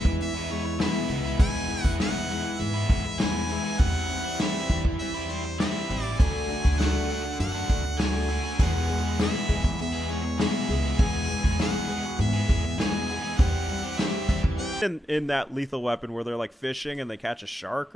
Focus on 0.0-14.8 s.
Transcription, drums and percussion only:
0.05 kick medium
0.20 closed hi-hat medium
0.51 closed hi-hat medium
0.80 snare loud
0.80 closed hi-hat medium
1.09 closed hi-hat medium
1.39 kick loud
1.39 closed hi-hat loud
1.69 closed hi-hat medium
1.84 kick medium
2.00 snare loud
2.00 closed hi-hat loud
2.30 closed hi-hat medium
2.60 closed hi-hat loud
2.90 kick medium
2.90 closed hi-hat medium
3.20 snare loud
3.20 closed hi-hat loud
3.49 closed hi-hat medium
3.79 kick loud
3.79 closed hi-hat loud
4.10 closed hi-hat medium
4.39 snare loud
4.39 closed hi-hat medium
4.70 kick medium
4.70 closed hi-hat medium
4.85 kick medium
5.00 closed hi-hat medium
5.29 closed hi-hat medium
5.60 snare loud
5.60 closed hi-hat loud
5.90 closed hi-hat medium
6.20 kick loud
6.20 closed hi-hat loud
6.50 closed hi-hat medium
6.65 kick medium
6.80 snare loud
6.80 closed hi-hat loud
7.10 closed hi-hat medium
7.40 closed hi-hat loud
7.69 kick medium
7.69 closed hi-hat medium
7.99 snare loud
7.99 closed hi-hat loud
8.15 snare soft
8.29 closed hi-hat medium
8.59 kick loud
8.59 crash medium
8.89 closed hi-hat medium
9.19 snare loud
9.19 closed hi-hat medium
9.49 kick medium
9.49 closed hi-hat medium
9.64 kick medium
9.79 closed hi-hat medium
10.09 closed hi-hat medium
10.39 snare loud
10.39 closed hi-hat medium
10.70 closed hi-hat medium
10.99 kick loud
10.99 closed hi-hat medium
11.30 closed hi-hat medium
11.44 kick medium
11.59 snare loud
11.59 closed hi-hat loud
11.89 closed hi-hat medium
12.20 closed hi-hat loud
12.49 kick medium
12.49 closed hi-hat medium
12.80 snare loud
12.80 closed hi-hat loud
13.09 closed hi-hat medium
13.39 kick loud
13.39 closed hi-hat loud
13.69 closed hi-hat medium
13.99 snare loud
13.99 closed hi-hat loud
14.29 kick medium
14.29 closed hi-hat medium
14.44 kick medium
14.60 closed hi-hat medium

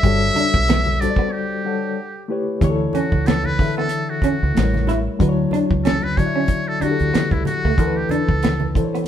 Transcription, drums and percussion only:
0.03 kick loud
0.03 closed hi-hat medium
0.03 muted conga soft
0.35 closed hi-hat medium
0.35 high conga medium
0.54 kick loud
0.68 finger snap medium
0.68 snare loud
0.68 closed hi-hat medium
0.85 high conga medium
1.02 closed hi-hat medium
1.02 muted conga soft
1.02 low conga soft
1.16 kick medium
2.61 kick loud
2.61 closed hi-hat medium
2.93 closed hi-hat medium
2.93 high conga medium
3.12 kick medium
3.26 finger snap medium
3.26 snare loud
3.26 closed hi-hat medium
3.44 high conga medium
3.59 kick medium
3.59 open hi-hat soft
3.59 muted conga soft
3.59 low conga soft
3.89 closed hi-hat medium
4.22 kick medium
4.22 closed hi-hat medium
4.22 muted conga soft
4.22 high conga soft
4.57 finger snap medium
4.57 snare loud
4.57 closed hi-hat medium
4.74 snare soft
4.74 high conga medium
4.87 snare soft
4.87 closed hi-hat medium
4.87 low conga medium
5.20 kick loud
5.20 closed hi-hat medium
5.51 closed hi-hat medium
5.51 high conga medium
5.71 kick medium
5.85 finger snap medium
5.85 snare loud
5.85 closed hi-hat medium
6.02 high conga medium
6.17 kick medium
6.17 closed hi-hat medium
6.17 muted conga soft
6.17 low conga medium
6.46 kick medium
6.46 closed hi-hat medium
6.46 muted conga soft
6.80 closed hi-hat medium
6.80 high conga soft
6.99 closed hi-hat soft
7.14 finger snap medium
7.14 snare loud
7.14 closed hi-hat medium
7.14 muted conga soft
7.31 kick medium
7.31 high conga medium
7.45 closed hi-hat medium
7.45 low conga medium
7.78 kick loud
7.78 closed hi-hat medium
7.78 muted conga soft
8.09 closed hi-hat medium
8.09 muted conga soft
8.09 high conga medium
8.29 kick medium
8.42 finger snap medium
8.42 snare loud
8.42 closed hi-hat medium
8.42 muted conga soft
8.60 high conga medium
8.75 kick medium
8.75 closed hi-hat medium
8.75 low conga soft
8.95 closed hi-hat soft
9.04 muted conga soft

